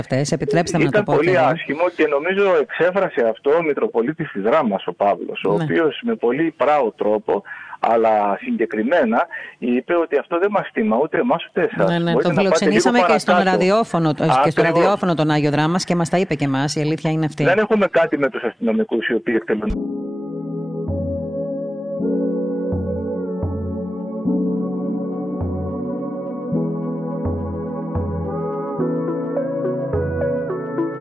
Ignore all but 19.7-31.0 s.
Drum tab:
SH |-xxxx-xxx-xxxxxx|xxxxx-xxx-xxxxxx|xxxxx-xxx-xxxxxx|xxxxx-xxxxxxxxxx|
T2 |--------o-------|-----o----o-----|--------o-------|-----o----o-----|

SH |xxxxx-xxx-xxxxxx|
T2 |--------o-------|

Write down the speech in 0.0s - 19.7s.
αυτές, επιτρέψτε μου να το πω. Ήταν πολύ άσχημο και νομίζω εξέφρασε αυτό ο Μητροπολίτης της Δράμας ο Παύλος, ο ναι. οποίος με πολύ πράο τρόπο Αλλά συγκεκριμένα είπε ότι αυτό δεν μας τιμά ούτε εμάς ούτε εσάς. Ναι, ναι, το φιλοξενήσαμε και, στον ραδιόφωνο, και στο ραδιόφωνο τον Άγιο Δράμα και μας τα είπε και εμάς. Η αλήθεια είναι αυτή. Δεν έχουμε κάτι με τους αστυνομικούς οι οποίοι εκτελούν